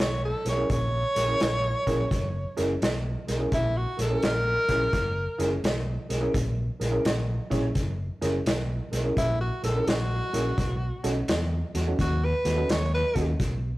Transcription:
0.00 fingered electric bass B1, tenor saxophone C#5, snare
0.25 tenor saxophone A4
0.45 fingered electric bass B1, honky-tonk piano G#4 A#4, snare, closed hi-hat
0.49 tenor saxophone C#5
0.57 honky-tonk piano C#4 E4 G#4 A#4
0.70 fingered electric bass A#1, tenor saxophone C#5, kick, snare, closed hi-hat
1.15 fingered electric bass A#1, honky-tonk piano G#4 A#4, snare, closed hi-hat
1.28 honky-tonk piano C#4 E4 G#4 A#4
1.40 fingered electric bass A#1, snare, closed hi-hat
1.86 fingered electric bass A#1, honky-tonk piano C#4 E4 G#4 A#4, kick, snare, closed hi-hat
2.11 fingered electric bass F#1, kick, snare, closed hi-hat
2.57 fingered electric bass F#1, honky-tonk piano C#4 E4 G#4 A#4, snare, closed hi-hat
2.82 fingered electric bass B1, snare, closed hi-hat
3.27 fingered electric bass B1, honky-tonk piano G#4 A#4, snare, closed hi-hat
3.39 honky-tonk piano C#4 E4 G#4 A#4
3.52 fingered electric bass A#1, tenor saxophone E4, kick, snare, closed hi-hat
3.77 tenor saxophone F#4
3.97 fingered electric bass A#1, honky-tonk piano G#4 A#4, snare, closed hi-hat
4.02 tenor saxophone A4
4.09 honky-tonk piano C#4 E4 G#4 A#4
4.22 fingered electric bass A#1, tenor saxophone A#4, snare, closed hi-hat
4.68 fingered electric bass A#1, honky-tonk piano C#4 E4 G#4 A#4, kick, snare, closed hi-hat
4.93 fingered electric bass F#1, kick, snare, closed hi-hat
5.38 fingered electric bass F#1, honky-tonk piano C#4 E4 G#4 A#4, snare, closed hi-hat
5.64 fingered electric bass B1, snare, closed hi-hat
6.09 fingered electric bass B1, honky-tonk piano G#4 A#4, snare, closed hi-hat
6.20 honky-tonk piano C#4 E4 G#4 A#4
6.34 fingered electric bass A#1, kick, snare, closed hi-hat
6.80 fingered electric bass A#1, honky-tonk piano G#4 A#4, snare, closed hi-hat
6.91 honky-tonk piano C#4 E4 G#4 A#4
7.05 fingered electric bass A#1, snare, closed hi-hat
7.50 fingered electric bass A#1, honky-tonk piano C#4 E4 G#4 C#5, kick, snare, closed hi-hat
7.75 fingered electric bass F#1, kick, snare, closed hi-hat
8.21 fingered electric bass F#1, honky-tonk piano C#4 E4 G#4 A#4, snare, closed hi-hat
8.46 fingered electric bass B1, snare, closed hi-hat
8.91 fingered electric bass B1, honky-tonk piano G#4 A#4, snare, closed hi-hat
9.03 honky-tonk piano C#4 E4 G#4 A#4
9.17 fingered electric bass A#1, tenor saxophone E4, kick, snare, closed hi-hat
9.41 tenor saxophone F#4
9.62 fingered electric bass A#1, honky-tonk piano G#4 A#4, tenor saxophone A4, snare, closed hi-hat
9.75 honky-tonk piano C#4 E4 G#4 A#4
9.87 fingered electric bass A#1, tenor saxophone F#4, snare, closed hi-hat
10.33 fingered electric bass A#1, honky-tonk piano C#4 E4 G#4 A#4, snare, closed hi-hat
10.58 fingered electric bass B1, kick, snare, closed hi-hat
11.04 fingered electric bass B1, honky-tonk piano C#4 D#4 F#4 A4, snare, closed hi-hat
11.28 fingered electric bass E2, snare, closed hi-hat
11.75 fingered electric bass E2, honky-tonk piano F#4 A4, snare, closed hi-hat
11.87 honky-tonk piano C#4 D#4 F#4 A4
11.99 fingered electric bass D#2, tenor saxophone F#4, kick, snare, closed hi-hat
12.25 tenor saxophone B4
12.45 fingered electric bass D#2, honky-tonk piano F#4 A4, snare, closed hi-hat
12.56 honky-tonk piano C#4 D#4 F#4 A4
12.69 fingered electric bass D#2, tenor saxophone C#5, snare, closed hi-hat
12.95 tenor saxophone B4
13.15 fingered electric bass D#2, honky-tonk piano C#4 D#4 F#4 A4, kick, snare, closed hi-hat
13.40 fingered electric bass B1, kick, snare, closed hi-hat

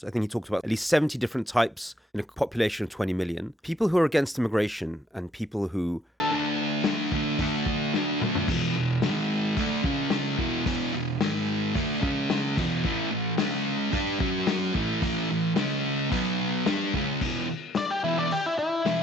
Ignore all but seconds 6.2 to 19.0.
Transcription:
Already playing: distorted electric guitar A3 D4, lead electric guitar A4
6.31 distorted electric guitar D3 A3 D4
6.84 distorted electric guitar D3 A3 D4, snare, open hi-hat
7.12 distorted electric guitar D3 A3 D4, kick
7.39 distorted electric guitar D3 A3 D4, kick, open hi-hat
7.66 kick
7.94 distorted electric guitar D3 A3 D4, snare
8.21 distorted electric guitar D3 A3 D4, mid tom
8.35 floor tom
8.48 distorted electric guitar E2 B2 E3, kick, crash
8.77 distorted electric guitar E2 B2
9.02 distorted electric guitar G#2 D#3 G#3, snare, open hi-hat
9.57 distorted electric guitar D3 A3 D4, kick, open hi-hat
9.84 distorted electric guitar C#3 G#3 C#4, kick
10.10 snare, open hi-hat
10.37 distorted electric guitar E2 B2 E3, kick
10.65 distorted electric guitar E2 B2 E3, kick, open hi-hat
10.93 distorted electric guitar E2 B2
11.20 distorted electric guitar G#2 D#3 G#3, snare, open hi-hat
11.75 distorted electric guitar D3 A3 D4, kick, open hi-hat
12.01 distorted electric guitar C#3 G#3 C#4, kick
12.30 snare, open hi-hat
12.57 distorted electric guitar E2 B2 E3, kick, crash
12.84 distorted electric guitar A2 E3 A3, kick
13.11 distorted electric guitar A2 E3
13.38 distorted electric guitar C#3 G#3 C#4, snare, open hi-hat
13.92 distorted electric guitar G3 D4 G4, kick, open hi-hat
14.19 distorted electric guitar F#3 C#4 F#4, kick
14.47 snare, open hi-hat
14.74 distorted electric guitar A2 E3 A3, kick
15.02 distorted electric guitar A2 E3 A3, kick, open hi-hat
15.30 distorted electric guitar A2 E3
15.56 distorted electric guitar C#3 G#3 C#4, snare, open hi-hat
16.11 distorted electric guitar B2 F#3 B3, kick, open hi-hat
16.66 distorted electric guitar G3 D4 G4, snare, open hi-hat
16.94 distorted electric guitar C#3 G#3 C#4, kick
17.21 distorted electric guitar E2 B2 E3, kick, crash
17.75 lead electric guitar D5, snare, open hi-hat
17.90 lead electric guitar G4
18.04 distorted electric guitar E2 B2 E3, lead electric guitar E4
18.19 lead electric guitar D5
18.31 lead electric guitar G4, open hi-hat
18.46 lead electric guitar E4
18.59 lead electric guitar E4
18.85 distorted electric guitar E2 B2 E3, snare, open hi-hat

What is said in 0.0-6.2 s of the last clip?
I think he talked about at least 70 different types in a population of 20 million. People who are against immigration and people who